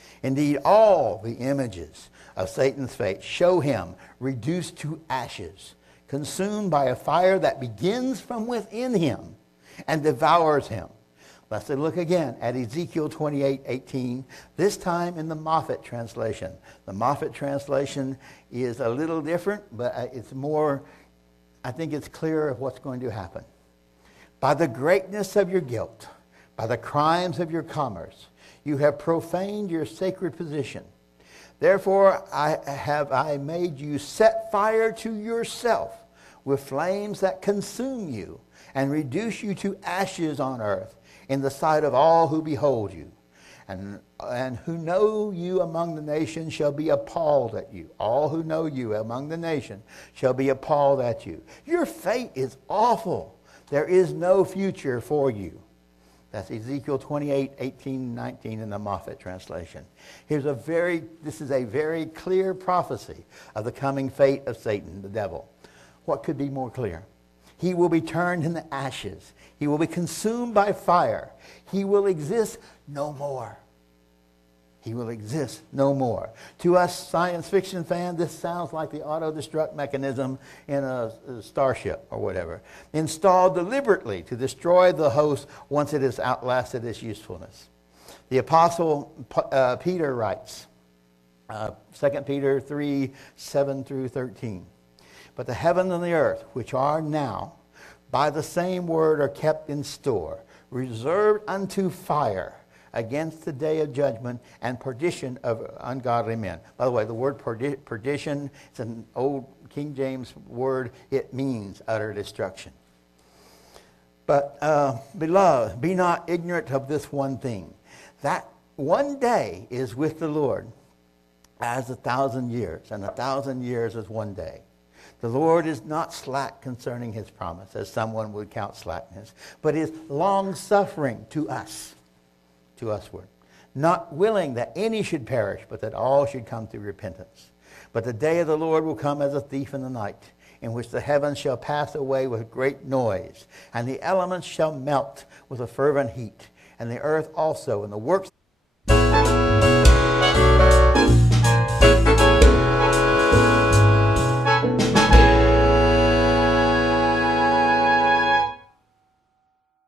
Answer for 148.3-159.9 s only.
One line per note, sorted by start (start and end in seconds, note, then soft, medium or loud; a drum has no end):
148.88 149.45 A1 medium
148.88 149.11 B3 medium
148.88 149.11 E4 medium
148.88 149.11 G#4 medium
148.88 149.11 C#5 medium
148.88 kick soft
148.88 open hi-hat soft
149.12 149.26 E3 medium
149.12 149.24 B3 medium
149.12 149.26 C#4 medium
149.12 149.26 A4 medium
149.12 149.20 B4 medium
149.12 149.21 C#5 medium
149.12 149.20 G#5 medium
149.12 149.21 A5 medium
149.25 149.61 B3 medium
149.25 149.61 E4 medium
149.25 149.61 G#4 medium
149.25 149.60 C#5 medium
149.25 closed hi-hat soft
149.47 149.60 G#1 medium
149.61 150.30 E1 medium
149.61 149.84 B3 medium
149.61 149.83 E4 medium
149.61 149.84 G#4 medium
149.61 149.84 C#5 medium
149.61 kick soft
149.61 open hi-hat soft
149.84 150.34 G#3 medium
149.84 150.34 C#4 medium
149.84 150.34 E4 medium
149.84 150.34 B4 medium
149.84 kick medium
149.84 ride medium
150.21 150.30 C#5 medium
150.21 150.30 D5 medium
150.21 150.30 E5 medium
150.21 150.30 F#5 medium
150.21 open hi-hat soft
150.34 150.91 B1 medium
150.34 150.57 A3 medium
150.34 150.56 D4 medium
150.34 150.57 F#4 medium
150.34 150.57 C#5 medium
150.34 kick soft
150.34 open hi-hat soft
150.58 150.93 A3 medium
150.58 150.92 F#4 medium
150.58 150.92 C#5 medium
150.58 150.93 D5 medium
150.71 closed hi-hat medium
150.94 151.06 A#3 soft
150.94 151.06 C4 soft
150.94 151.06 D4 soft
150.94 151.06 F4 soft
150.94 151.06 G#4 medium
150.94 151.03 A#4 medium
150.94 151.03 C5 medium
150.94 151.03 D5 medium
150.94 151.03 G#5 medium
150.94 open hi-hat soft
151.07 151.63 A#1 medium
151.07 kick soft
151.07 open hi-hat soft
151.31 snare soft
151.43 151.80 A#4 medium
151.43 151.80 C5 medium
151.43 151.80 D5 medium
151.43 151.80 G#5 medium
151.43 closed hi-hat soft
151.66 151.79 A#1 medium
151.66 open hi-hat soft
151.80 152.37 A1 medium
151.80 151.92 B3 medium
151.80 151.92 E4 medium
151.80 151.92 G#4 medium
151.80 151.92 C#5 loud
151.80 kick soft
151.80 open hi-hat soft
152.06 152.11 E3 medium
152.06 152.11 B3 medium
152.06 152.11 C#4 medium
152.06 152.11 A4 medium
152.17 152.41 B3 medium
152.17 152.41 E4 medium
152.17 152.41 G#4 medium
152.17 152.33 A4 medium
152.17 152.33 B4 medium
152.17 152.33 C#5 medium
152.17 152.41 C#5 medium
152.17 152.33 G#5 medium
152.17 closed hi-hat medium
152.40 154.59 G#3 medium
152.40 152.52 A3 medium
152.40 152.52 B3 medium
152.40 152.52 C#4 medium
152.40 154.59 C#4 medium
152.40 152.53 E4 medium
152.40 154.59 E4 medium
152.40 152.53 G#4 medium
152.40 154.59 B4 loud
152.40 muted upright bass stroke soft
152.40 kick medium
152.40 ride medium
152.54 153.14 E1 medium
152.79 152.88 A4 medium
152.79 152.88 B4 medium
152.79 152.88 C#5 medium
152.79 152.88 G#5 medium
152.93 closed hi-hat medium
153.19 open hi-hat soft
153.32 153.70 A1 medium
153.32 153.56 A3 medium
153.32 153.56 B3 medium
153.32 153.56 C#4 medium
153.32 153.56 E4 medium
153.32 153.56 G#4 medium
153.32 kick soft
153.32 open hi-hat soft
153.71 154.12 G#1 medium
153.71 closed hi-hat soft
154.16 155.08 E1 medium
154.16 kick soft
154.16 open hi-hat soft
154.46 154.57 A4 medium
154.46 154.57 B4 medium
154.46 154.57 C#5 medium
154.46 154.57 G#5 medium
154.63 154.91 A3 medium
154.63 154.91 B3 soft
154.63 154.91 C#4 soft
154.63 154.92 E4 soft
154.63 154.92 A4 medium
154.79 snare soft
154.94 155.06 A4 medium
154.94 155.06 B4 medium
154.94 155.06 C#5 medium
154.94 155.06 G#5 medium
154.94 snare medium
155.06 158.38 A2 medium
155.06 158.41 A3 medium
155.11 158.39 A1 medium
155.11 158.44 B3 medium
155.11 158.41 B3 medium
155.11 158.41 E4 medium
155.11 158.40 G#4 medium
155.11 158.43 B4 medium
155.11 158.43 C#5 medium
155.11 158.40 C#5 medium
155.11 158.43 G#5 medium
155.11 kick medium
155.11 crash medium
155.15 158.47 C#4 medium
155.15 158.50 G#4 medium